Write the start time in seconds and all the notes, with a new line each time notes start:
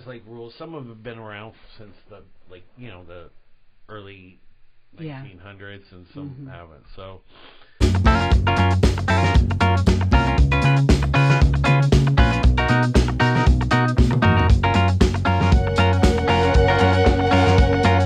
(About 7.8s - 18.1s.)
7.80 F#2, kick, snare, tambourine
7.95 muted clean electric guitar stroke, closed hi-hat
8.04 F1 C#4 F4 A#4, kick, open hi-hat, high conga
8.21 C#4 F4 A#4, closed hi-hat
8.31 F#1, muted clean electric guitar stroke, kick, closed hi-hat, muted conga
8.47 C#4 F4 A#4
8.57 F#2 C#4 F4 A#4, closed hi-hat, muted conga
8.71 muted clean electric guitar stroke, closed hi-hat
8.83 F#1, muted clean electric guitar stroke, kick, snare, tambourine, high conga
8.98 muted clean electric guitar stroke, closed hi-hat
9.08 F#2 C#4 F4 A#4, open hi-hat
9.23 C#4 F4 A#4, snare, closed hi-hat, low conga
9.34 F#1, muted clean electric guitar stroke, kick, closed hi-hat, muted conga
9.50 muted clean electric guitar stroke, closed hi-hat
9.61 F#2 C#4 F4 A#4, closed hi-hat, muted conga
9.76 muted clean electric guitar stroke, closed hi-hat
9.86 F#2, muted clean electric guitar stroke, kick, snare, tambourine, high conga
10.01 muted clean electric guitar stroke
10.11 C2 C#4 F4 A#4, kick, open hi-hat, high conga
10.27 C#4 F4 A#4, closed hi-hat
10.38 C#2, muted clean electric guitar stroke, kick, closed hi-hat
10.51 C#4 F4 B4, closed hi-hat
10.62 C#3 C#4 F4 B4, closed hi-hat, muted conga
10.76 muted clean electric guitar stroke, closed hi-hat
10.89 C#2, muted clean electric guitar stroke, kick, snare, tambourine, high conga
11.03 muted clean electric guitar stroke
11.14 C#3 C#4 F4 B4, open hi-hat
11.29 C#4 F4 B4, snare, closed hi-hat, low conga
11.41 C#2, kick, closed hi-hat, muted conga
11.54 muted clean electric guitar stroke, closed hi-hat
11.64 C#3 C#4 F4 B4, closed hi-hat, muted conga, low conga
11.80 muted clean electric guitar stroke, closed hi-hat
11.92 C#3, muted clean electric guitar stroke, kick, snare, tambourine, high conga
12.06 muted clean electric guitar stroke, closed hi-hat
12.18 A#1 C#4 F4 B4, kick, open hi-hat, high conga
12.31 C#4 F4 B4, closed hi-hat
12.43 B1, muted clean electric guitar stroke, kick, closed hi-hat
12.57 D#4 F#4 A#4, closed hi-hat
12.68 B2 D#4 F#4 A#4, closed hi-hat, muted conga
12.83 closed hi-hat
12.94 B1, muted clean electric guitar stroke, kick, snare, tambourine, high conga
13.08 muted clean electric guitar stroke
13.20 B2 D#4 F#4 A#4, open hi-hat
13.35 D#4 F#4 A#4, snare, closed hi-hat, low conga
13.46 B1, muted clean electric guitar stroke, kick, closed hi-hat, muted conga
13.61 muted clean electric guitar stroke, closed hi-hat
13.71 B2 D#4 F#4 A#4, closed hi-hat, muted conga
13.85 muted clean electric guitar stroke, closed hi-hat
13.97 B2, muted clean electric guitar stroke, kick, snare, tambourine, high conga
14.11 muted clean electric guitar stroke, high tom
14.22 F1 D#4 F#4 A#4, mid tom, high conga
14.37 D#4 F#4 A#4, floor tom
14.48 F#1, muted clean electric guitar stroke, kick, closed hi-hat
14.64 C#4 F4 A#4
14.74 F#2 C#4 F4 A#4, closed hi-hat, muted conga
14.88 muted clean electric guitar stroke, closed hi-hat
15.01 F#1, muted clean electric guitar stroke, kick, snare, tambourine, high conga
15.14 muted clean electric guitar stroke, closed hi-hat
15.25 F#2 C#4 F4 A#4, open hi-hat
15.40 F#2 C#4 F4 A#4, snare, closed hi-hat, low conga
15.51 F#1 C#4 A#4 F#5, muted clean electric guitar stroke, kick, closed hi-hat, muted conga
15.67 muted clean electric guitar stroke
15.76 F#2 C#4 F4 A#4, closed hi-hat, muted conga
15.93 muted clean electric guitar stroke, closed hi-hat
16.02 E1, muted clean electric guitar stroke, kick, snare, tambourine, high conga
16.17 muted clean electric guitar stroke, closed hi-hat
16.28 F1 C#4 F4 A#4, open hi-hat, high conga
16.43 C#4 F4 A#4, closed hi-hat
16.54 F#1, muted clean electric guitar stroke, kick, closed hi-hat
16.68 C#4 F4 A#4
16.79 F#2 C#4 F4 A#4, closed hi-hat, muted conga
16.93 muted clean electric guitar stroke, closed hi-hat
17.04 F#1, muted clean electric guitar stroke, kick, snare, tambourine, high conga
17.19 muted clean electric guitar stroke, closed hi-hat
17.31 F#2 C#4 F4 A#4, open hi-hat
17.46 F#2 C#4 F4 A#4, snare, closed hi-hat, low conga
17.58 F#1, muted clean electric guitar stroke, kick, closed hi-hat, muted conga
17.73 muted clean electric guitar stroke
17.83 F#2 C#4 F4 A#4, closed hi-hat, muted conga
17.99 muted clean electric guitar stroke, closed hi-hat